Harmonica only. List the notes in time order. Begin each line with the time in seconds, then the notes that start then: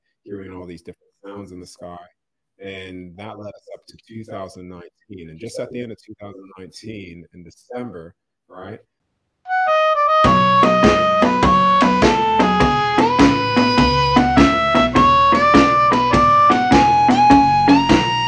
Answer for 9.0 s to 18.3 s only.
9.48 F#5
9.69 D#5
9.96 D5
10.07 D#5
10.27 C#5
10.65 D#5
11.25 B4
11.46 C#5
11.82 B4
12.03 A4
12.42 G#4
13.01 B4
14.19 F#5
14.38 E5
14.75 E5
14.96 C#5
15.34 D5
15.91 B4
16.12 D5
16.51 F#5
16.74 G#5
17.10 G#5
17.69 A#5